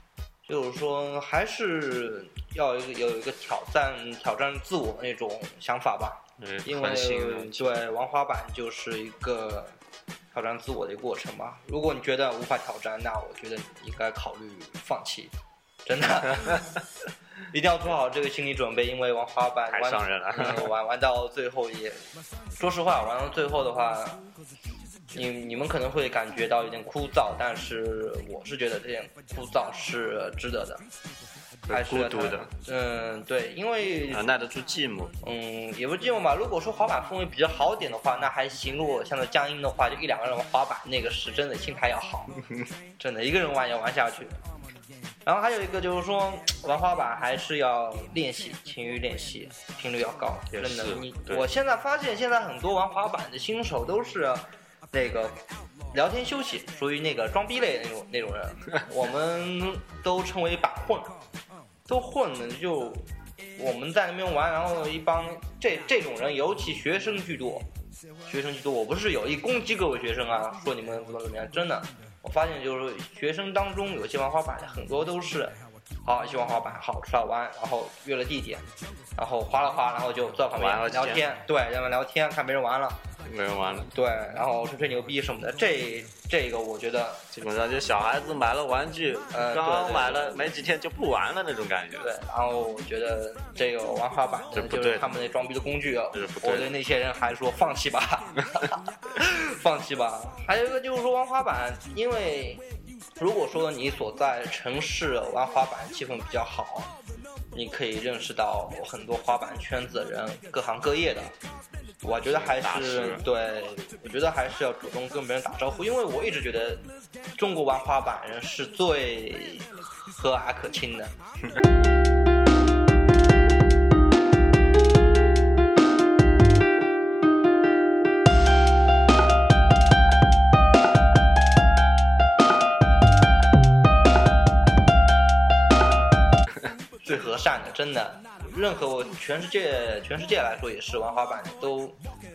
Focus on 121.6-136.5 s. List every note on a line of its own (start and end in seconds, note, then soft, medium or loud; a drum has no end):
121.60 122.84 C2 loud
121.60 122.46 D#4 medium
121.60 122.26 F4 loud
121.60 121.84 G4 medium
121.60 kick loud
121.60 closed hi-hat medium
121.84 122.87 G4 medium
121.84 closed hi-hat medium
122.05 closed hi-hat medium
122.26 122.67 F4 medium
122.46 123.91 D#4 medium
122.46 snare loud
122.46 closed hi-hat medium
122.67 123.08 F4 medium
122.67 closed hi-hat medium
122.88 123.08 C2 loud
122.88 123.29 G4 medium
122.88 kick loud
122.88 closed hi-hat medium
123.08 123.29 C2 loud
123.08 124.12 F4 medium
123.08 kick medium
123.08 closed hi-hat soft
123.14 closed hi-hat medium
123.19 closed hi-hat medium
123.24 closed hi-hat medium
123.29 123.59 C2 loud
123.29 123.50 G4 loud
123.29 kick loud
123.29 closed hi-hat medium
123.50 124.32 G4 medium
123.50 closed hi-hat medium
123.60 123.90 C2 loud
123.60 kick medium
123.71 closed hi-hat medium
123.91 124.11 C2 loud
123.91 125.76 D#4 medium
123.91 kick medium
124.12 124.94 F4 medium
124.12 snare loud
124.12 closed hi-hat medium
124.33 124.53 C2 loud
124.33 124.53 G4 medium
124.33 kick medium
124.33 closed hi-hat medium
124.53 124.93 C2 loud
124.53 124.80 G4 medium
124.53 kick loud
124.53 closed hi-hat medium
124.74 125.21 G#4 medium
124.74 closed hi-hat soft
124.79 closed hi-hat medium
124.85 closed hi-hat medium
124.90 closed hi-hat medium
124.95 125.64 C2 loud
124.95 125.57 F4 loud
124.95 kick loud
124.95 closed hi-hat medium
125.15 126.19 G4 medium
125.15 closed hi-hat medium
125.36 closed hi-hat medium
125.57 125.98 F4 medium
125.76 127.22 D#4 medium
125.76 snare loud
125.76 closed hi-hat medium
125.99 126.39 F4 medium
125.99 closed hi-hat medium
126.19 126.39 C2 loud
126.19 126.60 G4 medium
126.19 kick loud
126.19 closed hi-hat medium
126.40 126.60 G2 loud
126.40 127.43 F4 medium
126.40 kick medium
126.40 closed hi-hat soft
126.45 closed hi-hat medium
126.50 closed hi-hat medium
126.55 closed hi-hat medium
126.60 126.81 G4 loud
126.81 127.63 G4 medium
127.22 129.93 D#4 medium
127.44 129.96 F4 medium
127.63 128.04 G4 medium
128.05 130.40 G4 medium
128.26 129.46 C2 loud
128.26 128.88 F5 loud
128.26 kick loud
128.26 closed hi-hat medium
128.26 crash loud
128.46 129.50 G5 medium
128.46 closed hi-hat medium
128.67 closed hi-hat medium
128.88 129.29 F5 medium
129.08 130.53 D#5 medium
129.08 snare loud
129.08 closed hi-hat medium
129.19 cross-stick loud
129.29 129.70 F5 medium
129.29 closed hi-hat medium
129.50 129.70 C2 loud
129.50 129.91 G5 medium
129.50 kick loud
129.50 closed hi-hat medium
129.70 129.91 C2 loud
129.70 130.74 F5 medium
129.70 kick medium
129.70 closed hi-hat soft
129.76 closed hi-hat medium
129.81 closed hi-hat medium
129.86 closed hi-hat medium
129.91 130.21 C2 loud
129.91 130.12 G5 loud
129.91 kick loud
129.91 closed hi-hat medium
130.12 130.94 G5 medium
130.12 closed hi-hat medium
130.22 130.52 C2 loud
130.22 kick loud
130.33 closed hi-hat medium
130.53 130.73 C2 loud
130.53 132.32 D#5 medium
130.53 kick medium
130.74 131.56 F5 medium
130.74 snare loud
130.74 closed hi-hat medium
130.84 cross-stick loud
130.95 131.15 C2 loud
130.95 131.15 G5 medium
130.95 kick medium
130.95 closed hi-hat medium
131.15 131.55 C2 loud
131.15 131.42 G5 medium
131.15 kick loud
131.15 closed hi-hat medium
131.36 131.83 G#5 medium
131.36 closed hi-hat soft
131.41 closed hi-hat medium
131.47 closed hi-hat medium
131.52 closed hi-hat medium
131.57 132.26 C2 loud
131.57 132.19 F5 loud
131.57 kick loud
131.57 closed hi-hat medium
131.77 132.81 G5 medium
131.77 closed hi-hat medium
131.98 closed hi-hat medium
132.20 132.60 F5 medium
132.38 133.84 D#5 loud
132.38 snare loud
132.38 closed hi-hat medium
132.50 cross-stick loud
132.61 133.01 F5 medium
132.61 closed hi-hat medium
132.81 133.01 C2 loud
132.81 133.22 G5 medium
132.81 kick loud
132.81 closed hi-hat medium
133.02 133.22 G2 loud
133.02 134.05 F5 medium
133.02 kick medium
133.02 closed hi-hat soft
133.07 closed hi-hat medium
133.12 closed hi-hat medium
133.17 closed hi-hat medium
133.22 133.52 C2 loud
133.22 133.42 G5 loud
133.22 kick loud
133.22 closed hi-hat medium
133.43 134.25 G5 medium
133.43 closed hi-hat medium
133.53 133.83 C3 loud
133.53 kick loud
133.64 closed hi-hat medium
133.84 134.24 C2 loud
133.84 135.63 D#5 medium
133.84 kick loud
134.05 134.87 F5 medium
134.05 snare loud
134.05 closed hi-hat medium
134.16 cross-stick loud
134.25 134.46 C2 loud
134.25 134.66 G5 medium
134.25 kick medium
134.25 closed hi-hat medium
134.47 134.66 C2 loud
134.47 kick medium
134.47 closed hi-hat medium
134.67 134.87 C2 loud
134.67 135.08 G5 medium
134.67 kick loud
134.67 closed hi-hat medium
134.78 kick loud
134.88 136.08 C2 loud
134.88 135.50 F5 loud
134.88 kick loud
134.88 closed hi-hat medium
135.08 136.12 G5 medium
135.08 closed hi-hat medium
135.29 closed hi-hat medium
135.50 135.91 F5 medium
135.71 136.47 D#5 medium
135.71 snare loud
135.71 closed hi-hat medium
135.81 cross-stick loud
135.91 136.32 F5 medium
135.91 closed hi-hat medium
136.12 136.32 C2 loud
136.12 136.47 G5 medium
136.12 kick loud
136.12 closed hi-hat medium
136.32 136.47 C2 loud
136.32 136.47 F5 medium
136.32 kick medium
136.32 closed hi-hat soft
136.38 closed hi-hat medium
136.43 closed hi-hat medium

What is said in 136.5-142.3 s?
最和善的，真的。任何我全世界全世界来说也是玩滑板都